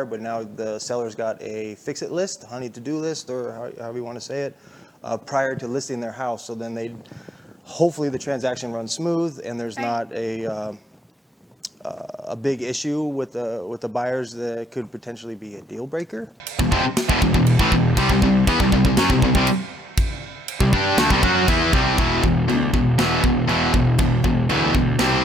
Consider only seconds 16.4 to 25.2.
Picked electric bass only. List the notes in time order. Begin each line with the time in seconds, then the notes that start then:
16.60 E1
16.72 F1
16.84 muted picked electric bass stroke
17.09 E1
17.22 E1
17.34 E1
17.59 A1
17.72 E1
17.97 C2
18.09 C2
18.22 C2
18.47 E2
18.60 C2
18.72 C2
18.85 C2
18.98 F#2
19.10 C2
19.22 C2
19.35 C2
20.60 C2
20.73 G2
20.97 D2
21.10 C2
21.23 F#2
21.48 E2
21.73 C2
21.98 E1
22.24 E1
22.48 D2
22.73 E1
22.99 E1
23.24 E1
23.49 E1
23.74 E1
23.99 E1
24.24 E1
24.50 D2
24.74 D2
25.00 C2